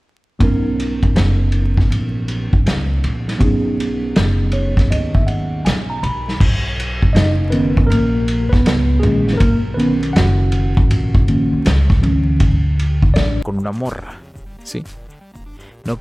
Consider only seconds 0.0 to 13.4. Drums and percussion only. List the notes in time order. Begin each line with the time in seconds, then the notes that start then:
0.40 kick, ride
0.80 ride
1.03 kick, ride
1.16 snare, hi-hat pedal, ride
1.52 ride
1.77 kick, snare
1.92 ride
2.28 ride
2.53 kick
2.66 snare, hi-hat pedal, ride
3.04 ride
3.28 snare, ride
3.41 kick, ride
3.80 ride
4.16 snare, hi-hat pedal, ride
4.52 ride
4.77 kick, snare, ride
4.92 ride
5.15 kick
5.28 ride
5.66 snare, hi-hat pedal, ride
6.03 ride
6.28 snare
6.40 kick, crash
6.80 ride
7.03 kick
7.16 snare, hi-hat pedal, ride
7.52 ride
7.77 kick
7.92 ride
8.28 ride
8.53 kick, snare, ride
8.66 snare, hi-hat pedal, ride
9.03 ride
9.27 snare
9.40 kick, ride
9.79 ride
10.03 ride
10.16 snare, hi-hat pedal, ride
10.52 ride
10.77 kick
10.91 ride
11.15 kick
11.28 ride
11.66 snare, hi-hat pedal, ride
11.90 kick, snare
12.03 ride
12.40 kick, ride
12.79 ride
13.02 kick
13.16 snare, hi-hat pedal, ride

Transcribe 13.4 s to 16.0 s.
con una morra, ¿sí? No